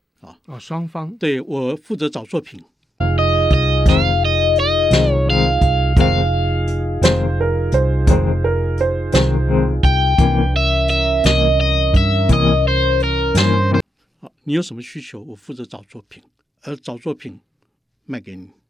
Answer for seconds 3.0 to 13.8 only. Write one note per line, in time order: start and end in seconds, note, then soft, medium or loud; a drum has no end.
3.00 3.46 F1 medium
3.00 5.93 D#4 medium
3.00 5.93 F4 medium
3.00 5.93 G#4 medium
3.00 3.18 F5 medium
3.19 3.52 D#5 medium
3.50 3.83 C2 medium
3.50 3.88 D#5 medium
3.50 kick medium
3.50 closed hi-hat medium
3.86 4.87 F1 medium
3.86 4.07 F2 medium
3.86 4.07 D#3 medium
3.86 4.08 G#3 medium
3.86 4.08 C4 medium
3.86 4.24 F5 medium
3.86 kick medium
3.86 snare soft
3.86 closed hi-hat medium
4.25 4.59 D#5 medium
4.56 closed hi-hat medium
4.60 5.13 D#5 medium
4.90 5.57 C2 medium
4.90 5.14 D#3 soft
4.90 5.13 G#3 soft
4.90 5.12 C4 soft
4.90 snare medium
4.90 closed hi-hat medium
5.13 5.30 C#5 medium
5.25 5.47 F2 medium
5.25 5.48 D#3 soft
5.25 5.48 G#3 medium
5.25 5.49 C4 medium
5.30 6.00 F5 medium
5.61 5.94 C2 medium
5.61 kick medium
5.61 closed hi-hat medium
5.96 6.98 F1 medium
5.96 6.18 F2 medium
5.96 6.18 D#3 medium
5.96 6.18 G#3 medium
5.96 6.19 C4 medium
5.96 10.14 D#4 medium
5.96 10.15 F4 medium
5.96 10.15 G#4 medium
5.96 kick loud
5.96 closed hi-hat medium
6.01 8.76 F5 medium
6.67 closed hi-hat medium
7.01 7.68 F1 medium
7.01 7.25 D#3 soft
7.01 7.24 G#3 medium
7.01 7.23 C4 medium
7.01 7.37 C5 medium
7.01 snare loud
7.01 closed hi-hat medium
7.41 7.73 A#4 medium
7.72 8.05 C2 medium
7.72 8.08 C5 medium
7.72 closed hi-hat medium
8.07 9.09 F1 medium
8.07 8.28 F2 medium
8.07 8.29 D#3 medium
8.07 8.29 G#3 medium
8.07 8.30 C4 medium
8.07 kick loud
8.07 closed hi-hat medium
8.11 8.44 C5 medium
8.44 8.78 A#4 medium
8.77 9.12 C5 medium
8.77 closed hi-hat soft
9.12 9.80 C2 medium
9.12 9.36 D#3 soft
9.12 9.35 G#3 soft
9.12 9.34 C4 medium
9.12 9.65 C5 medium
9.12 snare loud
9.12 closed hi-hat medium
9.47 9.69 F2 medium
9.47 9.70 D#3 medium
9.47 9.70 G#3 medium
9.47 9.70 C4 medium
9.83 10.16 C2 medium
9.83 10.56 G5 medium
9.83 kick medium
9.83 closed hi-hat soft
10.18 11.20 C2 medium
10.18 10.40 C3 medium
10.18 10.40 E3 medium
10.18 10.54 F3 soft
10.18 10.40 A#3 medium
10.18 10.41 C#4 medium
10.18 10.54 D4 soft
10.18 10.54 B4 soft
10.18 kick medium
10.18 closed hi-hat medium
10.54 13.80 E3 medium
10.54 13.80 C#4 medium
10.54 13.80 A#4 medium
10.54 10.89 E5 medium
10.88 11.26 E5 medium
10.88 closed hi-hat medium
11.23 11.91 C2 medium
11.23 11.47 E3 soft
11.23 11.46 A#3 soft
11.23 11.45 C#4 soft
11.23 11.59 D#5 medium
11.23 snare loud
11.23 closed hi-hat medium
11.61 11.96 D#5 medium
11.93 12.27 G2 medium
11.93 12.29 E5 medium
11.93 kick medium
11.93 closed hi-hat medium
12.29 13.31 C2 medium
12.29 12.51 C3 medium
12.29 12.51 E3 medium
12.29 12.52 A#3 medium
12.29 12.52 C#4 medium
12.29 kick medium
12.29 closed hi-hat medium
12.33 12.67 D#5 medium
12.68 13.03 C5 medium
13.00 13.38 A#4 medium
13.00 closed hi-hat medium
13.35 13.80 G2 medium
13.35 13.58 E3 soft
13.35 13.57 A#3 soft
13.35 13.56 C#4 medium
13.35 snare medium
13.35 closed hi-hat medium
13.39 13.70 C5 medium
13.71 13.80 C3 medium
13.71 13.80 E3 medium
13.71 13.80 A#3 medium
13.71 13.80 C#4 medium
13.71 13.80 C5 medium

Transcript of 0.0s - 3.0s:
啊。哦，双方对，我负责找作品，